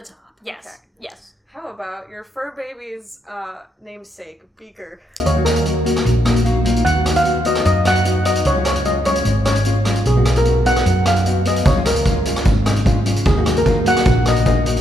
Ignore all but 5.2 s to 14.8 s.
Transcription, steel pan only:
X:1
M:4/4
L:1/16
Q:1/4=150
K:C#mix
V:1 name="Steel pan"
c2 A4 z8 z2 | f3 e3 d2 d2 f4 d2 | c2 c2 d2 c4 c4 z2 | G3 A3 f4 e4 d2 |
c2 A4 z8 z2 | G3 A3 f4 d2 d4 |]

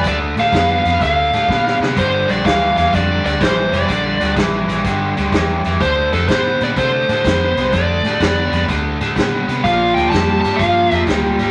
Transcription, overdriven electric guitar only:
X:1
M:4/4
L:1/8
Q:"Swing" 1/4=125
K:Dm
V:1 name="Overdriven electric guitar" clef=bass
[D,A,] [D,A,] [D,=B,] [D,B,] [D,A,] [D,A,] [D,B,] [D,B,] | [G,,D,] [G,,D,] [G,,E,] [G,,E,] [G,,D,] [G,,D,] [G,,E,] [G,,E,] | [G,,D,] [G,,D,] [G,,E,] [G,,E,] [G,,D,] [G,,D,] [G,,E,] [G,,E,] | [D,A,] [D,A,] [D,=B,] [D,B,] [D,A,] [D,A,] [D,B,] [D,B,] |
[D,A,] [D,A,] [D,=B,] [D,B,] [D,A,] [D,A,] [D,B,] [D,B,] | [B,,F,] [B,,F,] [B,,G,] [B,,G,] [B,,F,] [B,,F,] [B,,G,] [B,,G,] |]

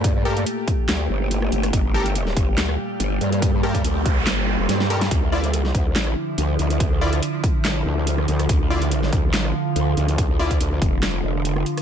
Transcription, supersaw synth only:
X:1
M:4/4
L:1/16
Q:"Swing 16ths" 1/4=142
K:Dm
V:1 name="Supersaw synth"
z2 [GAB] z12 z | z2 [GAB] z12 z | z2 [GAB] z8 z3 [GAB]2 | z2 [EFd] z12 z |
z2 [EFd] z12 z | z2 [EFd] z12 z | z2 [EFd] z12 z |]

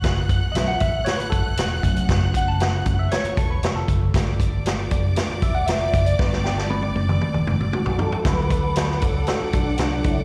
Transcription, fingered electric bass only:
X:1
M:4/4
L:1/16
Q:1/4=117
K:D
V:1 name="Fingered electric bass" clef=bass
F,,,4 B,,,2 A,,,2 z2 G,,,2 E,,,2 =F,,,2 | F,,,6 F,,,2 z2 E,,,2 =F,,,2 ^F,,,2 | G,,,6 F,,,2 z2 E,,,2 =F,,,2 ^F,,,2 | G,,,6 F,,,2 z E,,, F,,, G,,, z B,,, G,,2 |
D,,6 C,,2 z2 B,,,2 =C,,2 ^C,,2 |]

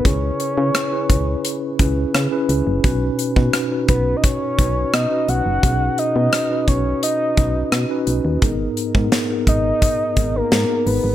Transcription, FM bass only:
X:1
M:4/4
L:1/16
Q:1/4=86
K:B
V:1 name="FM bass" clef=bass
C,,2 z C, z2 C,,2 z2 C,,2 C, z C,, F,,, | B,,,2 z B,, z2 B,,,2 z2 B,,,2 B,, z B,,, F,,, | B,,,2 z B,, z2 B,,,2 z2 B,,,2 B,, z B,,, D,, | G,,,2 z G,, z2 G,,,2 z2 G,,,2 G,, z G,,, G,,, |]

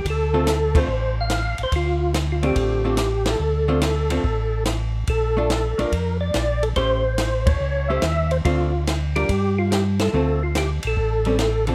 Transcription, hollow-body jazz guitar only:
X:1
M:4/4
L:1/8
Q:"Swing" 1/4=143
K:Dm
V:1 name="Hollow-body jazz guitar"
z [D,A,CF] z [D,A,CF] z4 | z3 [D,A,CF]2 [D,A,CF] z2 | z [D,A,CF] z [D,A,CF] z4 | z [A,DF] z [A,DF] z4 |
[A,^CG^B] z4 [A,CGB] z2 | [D,A,CF] z2 [G,DFB] z4 | [D,A,CF] z4 [G,^B,^C] z [D,B,FA] |]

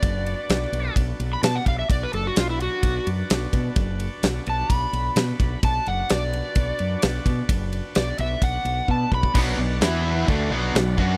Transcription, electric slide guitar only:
X:1
M:4/4
L:1/16
Q:1/4=129
K:Bm
V:1 name="Electric slide guitar"
d8 z3 b a f ^e =e | d B A F ^E =E F4 z6 | z6 a2 b8 | a2 f2 d8 z4 |
z4 d2 e2 f4 a2 b2 | z16 |]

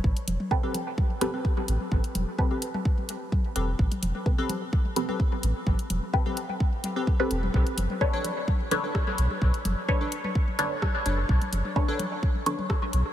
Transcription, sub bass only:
X:1
M:4/4
L:1/8
Q:1/4=128
K:Ador
V:1 name="Sub bass" clef=bass
A,,, E,,, z4 z A,,, | A,,, E,,, z4 z E,,, | A,,, E,,, z4 z A,,, | A,,, E,,, z4 z E,,, |
B,,, F,,, z4 z B,,, | B,,, F,,, z4 z F,,, | B,,, F,,, z4 z B,,, |]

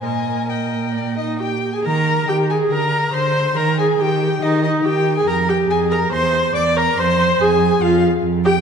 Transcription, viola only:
X:1
M:4/4
L:1/16
Q:1/4=140
K:Eb
V:1 name="Viola"
B8- B2 E2 G3 A | B4 G2 A2 B4 c4 | B2 A2 G4 E2 E2 G3 A | B2 G2 A2 B2 c4 d2 B2 |
c4 A4 F2 z4 G2 |]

